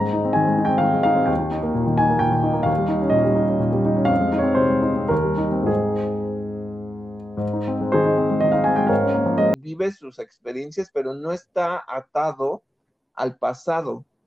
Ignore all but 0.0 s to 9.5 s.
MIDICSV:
0, 0, Header, 1, 2, 480
1, 0, Start_track
1, 0, Key_signature, -4, "major"
1, 0, Tempo, 471698
1, 1320, Time_signature, 3, 2, 24, 8
1, 4670, Tempo, 519931
1, 5150, Tempo, 577478
1, 7070, Tempo, 490196
1, 9147, End_track
2, 0, Start_track
2, 0, Title_t, "Grand piano"
2, 0, Program_c, 0, 0
2, 0, Note_on_c, 0, 44, 43
2, 0, Note_on_c, 0, 82, 75
2, 9, Note_on_c, 0, 56, 37
2, 36, Control_c, 0, 64, 127
2, 130, Note_on_c, 0, 63, 43
2, 192, Note_off_c, 0, 56, 0
2, 251, Note_on_c, 0, 60, 44
2, 314, Note_off_c, 0, 63, 0
2, 337, Note_on_c, 0, 80, 63
2, 341, Note_off_c, 0, 82, 0
2, 363, Note_on_c, 0, 51, 43
2, 436, Note_off_c, 0, 60, 0
2, 482, Note_on_c, 0, 56, 41
2, 552, Note_off_c, 0, 51, 0
2, 592, Note_on_c, 0, 63, 44
2, 660, Note_on_c, 0, 79, 68
2, 668, Note_off_c, 0, 80, 0
2, 671, Note_off_c, 0, 56, 0
2, 694, Note_on_c, 0, 60, 42
2, 786, Note_off_c, 0, 63, 0
2, 794, Note_on_c, 0, 77, 69
2, 811, Note_on_c, 0, 51, 42
2, 828, Note_off_c, 0, 79, 0
2, 896, Note_off_c, 0, 60, 0
2, 949, Note_on_c, 0, 56, 41
2, 1015, Note_off_c, 0, 51, 0
2, 1037, Note_off_c, 0, 77, 0
2, 1052, Note_on_c, 0, 77, 74
2, 1069, Note_on_c, 0, 63, 51
2, 1146, Note_off_c, 0, 56, 0
2, 1171, Note_on_c, 0, 60, 42
2, 1254, Note_off_c, 0, 44, 0
2, 1268, Note_off_c, 0, 63, 0
2, 1279, Note_on_c, 0, 79, 54
2, 1294, Note_on_c, 0, 39, 43
2, 1307, Note_off_c, 0, 60, 0
2, 1308, Note_off_c, 0, 77, 0
2, 1340, Control_c, 0, 64, 0
2, 1413, Note_on_c, 0, 51, 37
2, 1506, Control_c, 0, 64, 127
2, 1540, Note_on_c, 0, 63, 45
2, 1620, Note_off_c, 0, 51, 0
2, 1655, Note_on_c, 0, 58, 44
2, 1743, Note_off_c, 0, 63, 0
2, 1775, Note_on_c, 0, 46, 42
2, 1858, Note_off_c, 0, 58, 0
2, 1895, Note_on_c, 0, 51, 40
2, 1977, Note_off_c, 0, 46, 0
2, 2010, Note_on_c, 0, 80, 72
2, 2017, Note_off_c, 0, 79, 0
2, 2033, Note_on_c, 0, 63, 42
2, 2096, Note_off_c, 0, 51, 0
2, 2132, Note_on_c, 0, 58, 46
2, 2223, Note_off_c, 0, 63, 0
2, 2230, Note_on_c, 0, 79, 68
2, 2249, Note_on_c, 0, 46, 44
2, 2258, Note_off_c, 0, 80, 0
2, 2330, Note_off_c, 0, 58, 0
2, 2356, Note_on_c, 0, 51, 41
2, 2448, Note_off_c, 0, 46, 0
2, 2474, Note_on_c, 0, 63, 47
2, 2561, Note_off_c, 0, 51, 0
2, 2577, Note_on_c, 0, 58, 42
2, 2676, Note_on_c, 0, 77, 66
2, 2680, Note_off_c, 0, 63, 0
2, 2686, Note_off_c, 0, 39, 0
2, 2702, Note_on_c, 0, 39, 46
2, 2720, Note_off_c, 0, 58, 0
2, 2723, Note_off_c, 0, 79, 0
2, 2763, Control_c, 0, 64, 0
2, 2830, Note_on_c, 0, 55, 41
2, 2892, Control_c, 0, 64, 127
2, 2935, Note_on_c, 0, 63, 44
2, 3036, Note_off_c, 0, 55, 0
2, 3066, Note_on_c, 0, 61, 49
2, 3146, Note_off_c, 0, 63, 0
2, 3151, Note_on_c, 0, 75, 70
2, 3170, Note_on_c, 0, 46, 45
2, 3182, Note_off_c, 0, 77, 0
2, 3269, Note_off_c, 0, 61, 0
2, 3300, Note_on_c, 0, 55, 42
2, 3381, Note_off_c, 0, 46, 0
2, 3409, Note_on_c, 0, 63, 45
2, 3507, Note_off_c, 0, 55, 0
2, 3534, Note_on_c, 0, 61, 42
2, 3623, Note_off_c, 0, 63, 0
2, 3659, Note_on_c, 0, 46, 42
2, 3661, Note_off_c, 0, 75, 0
2, 3748, Note_off_c, 0, 61, 0
2, 3791, Note_on_c, 0, 55, 44
2, 3870, Note_off_c, 0, 46, 0
2, 3921, Note_on_c, 0, 63, 49
2, 3995, Note_off_c, 0, 55, 0
2, 4036, Note_on_c, 0, 61, 46
2, 4112, Note_off_c, 0, 39, 0
2, 4119, Note_off_c, 0, 63, 0
2, 4122, Note_on_c, 0, 77, 73
2, 4147, Note_on_c, 0, 41, 47
2, 4165, Note_off_c, 0, 61, 0
2, 4191, Control_c, 0, 64, 0
2, 4281, Note_on_c, 0, 56, 40
2, 4371, Control_c, 0, 64, 127
2, 4398, Note_on_c, 0, 63, 46
2, 4460, Note_on_c, 0, 73, 59
2, 4475, Note_off_c, 0, 77, 0
2, 4485, Note_off_c, 0, 56, 0
2, 4500, Note_on_c, 0, 60, 44
2, 4608, Note_off_c, 0, 63, 0
2, 4627, Note_on_c, 0, 72, 63
2, 4646, Note_on_c, 0, 48, 40
2, 4648, Note_off_c, 0, 73, 0
2, 4719, Note_off_c, 0, 60, 0
2, 4760, Note_on_c, 0, 56, 36
2, 4845, Note_off_c, 0, 48, 0
2, 4884, Note_on_c, 0, 63, 42
2, 4963, Note_off_c, 0, 56, 0
2, 5014, Note_on_c, 0, 60, 37
2, 5089, Note_off_c, 0, 63, 0
2, 5108, Note_off_c, 0, 41, 0
2, 5127, Note_on_c, 0, 70, 60
2, 5130, Note_off_c, 0, 72, 0
2, 5144, Note_off_c, 0, 60, 0
2, 5146, Note_on_c, 0, 39, 47
2, 5165, Control_c, 0, 64, 0
2, 5254, Note_on_c, 0, 55, 35
2, 5330, Control_c, 0, 64, 127
2, 5370, Note_on_c, 0, 63, 39
2, 5452, Note_off_c, 0, 55, 0
2, 5488, Note_on_c, 0, 60, 37
2, 5574, Note_off_c, 0, 63, 0
2, 5581, Note_on_c, 0, 44, 38
2, 5586, Note_on_c, 0, 56, 30
2, 5591, Note_off_c, 0, 60, 0
2, 5604, Note_on_c, 0, 60, 30
2, 5612, Note_on_c, 0, 68, 47
2, 5616, Note_off_c, 0, 39, 0
2, 5616, Note_on_c, 0, 63, 29
2, 5622, Note_off_c, 0, 70, 0
2, 5647, Control_c, 0, 64, 0
2, 5837, Control_c, 0, 64, 127
2, 6832, Note_off_c, 0, 68, 0
2, 7011, Note_off_c, 0, 44, 0
2, 7014, Note_off_c, 0, 56, 0
2, 7022, Note_off_c, 0, 60, 0
2, 7029, Note_off_c, 0, 63, 0
2, 7031, Note_on_c, 0, 44, 40
2, 7090, Control_c, 0, 64, 0
2, 7181, Note_on_c, 0, 63, 37
2, 7240, Control_c, 0, 64, 127
2, 7319, Note_on_c, 0, 60, 39
2, 7385, Note_off_c, 0, 63, 0
2, 7452, Note_on_c, 0, 56, 41
2, 7513, Note_off_c, 0, 60, 0
2, 7560, Note_on_c, 0, 72, 63
2, 7573, Note_on_c, 0, 68, 51
2, 7579, Note_on_c, 0, 51, 40
2, 7579, Note_on_c, 0, 63, 51
2, 7636, Note_off_c, 0, 56, 0
2, 7680, Note_off_c, 0, 63, 0
2, 7695, Note_on_c, 0, 63, 44
2, 7757, Note_off_c, 0, 51, 0
2, 7809, Note_on_c, 0, 60, 41
2, 7875, Note_off_c, 0, 63, 0
2, 7935, Note_on_c, 0, 56, 38
2, 7993, Note_off_c, 0, 60, 0
2, 8008, Note_off_c, 0, 68, 0
2, 8034, Note_off_c, 0, 72, 0
2, 8035, Note_on_c, 0, 75, 67
2, 8059, Note_on_c, 0, 51, 38
2, 8117, Note_off_c, 0, 56, 0
2, 8146, Note_on_c, 0, 77, 55
2, 8156, Note_off_c, 0, 75, 0
2, 8160, Note_on_c, 0, 63, 41
2, 8240, Note_off_c, 0, 51, 0
2, 8265, Note_on_c, 0, 80, 61
2, 8271, Note_off_c, 0, 77, 0
2, 8283, Note_on_c, 0, 60, 41
2, 8351, Note_off_c, 0, 63, 0
2, 8382, Note_on_c, 0, 79, 56
2, 8392, Note_off_c, 0, 80, 0
2, 8396, Note_on_c, 0, 56, 41
2, 8456, Note_off_c, 0, 44, 0
2, 8474, Note_off_c, 0, 60, 0
2, 8488, Note_on_c, 0, 77, 58
2, 8506, Note_on_c, 0, 70, 52
2, 8506, Note_on_c, 0, 73, 51
2, 8510, Note_on_c, 0, 44, 44
2, 8511, Note_off_c, 0, 79, 0
2, 8518, Note_off_c, 0, 56, 0
2, 8538, Control_c, 0, 64, 0
2, 8643, Note_on_c, 0, 61, 40
2, 8670, Control_c, 0, 64, 127
2, 8755, Note_on_c, 0, 58, 44
2, 8833, Note_off_c, 0, 61, 0
2, 8871, Note_on_c, 0, 53, 46
2, 8946, Note_off_c, 0, 58, 0
2, 8955, Note_off_c, 0, 70, 0
2, 8955, Note_off_c, 0, 73, 0
2, 8980, Note_off_c, 0, 77, 0
2, 8987, Note_on_c, 0, 75, 75
2, 8997, Note_on_c, 0, 56, 41
2, 9061, Note_off_c, 0, 53, 0
2, 9147, Note_off_c, 0, 44, 0
2, 9147, Note_off_c, 0, 56, 0
2, 9147, Note_off_c, 0, 75, 0
2, 9147, End_track
0, 0, End_of_file